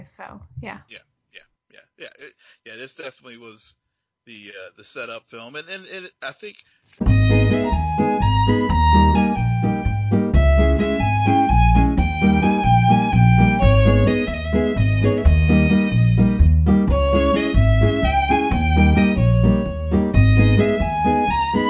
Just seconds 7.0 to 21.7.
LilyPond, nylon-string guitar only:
\new Staff \with { instrumentName = "Nylon-string guitar" } { \time 7/8 \tempo 4 = 128 r8 <aes ces' ees' aes'>8 <aes ces' ees' aes'>8 r8 <aes ces' ees' aes'>8 r8 <aes ces' ees' aes'>8 | r8 <g bes ees' g'>8 <g bes ees' g'>8 r8 <g bes ees' g'>8 r8 <g bes ees' g'>8 | r8 <aes des' fes' aes'>8 <aes des' fes' aes'>8 r8 <aes des' fes' aes'>8 r8 <aes des' fes' aes'>8 | r8 <g bes ees' g'>8 <g bes ees' g'>8 r8 <g bes ees' g'>8 r8 <g bes ees' g'>8 |
r8 <aes ces' ees' aes'>8 <aes ces' ees' aes'>8 r8 <aes ces' ees' aes'>8 r8 <aes ces' ees' aes'>8 | r8 <g bes ees' g'>8 <g bes ees' g'>8 r8 <g bes ees' g'>8 r8 <g bes ees' g'>8 | r8 <aes des' fes' aes'>8 <aes des' fes' aes'>8 r8 <aes des' fes' aes'>8 r8 <aes des' fes' aes'>8 | r8 <g bes ees' g'>8 <g bes ees' g'>8 r8 <g bes ees' g'>8 r8 <g bes ees' g'>8 |
r8 <aes ces' ees' aes'>8 <aes ces' ees' aes'>8 r8 <aes ces' ees' aes'>8 r8 <aes ces' ees' aes'>8 | }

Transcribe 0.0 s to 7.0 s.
So yeah. Yeah, yeah, yeah, yeah, it, yeah. This definitely was the uh, the setup film, and, and and I think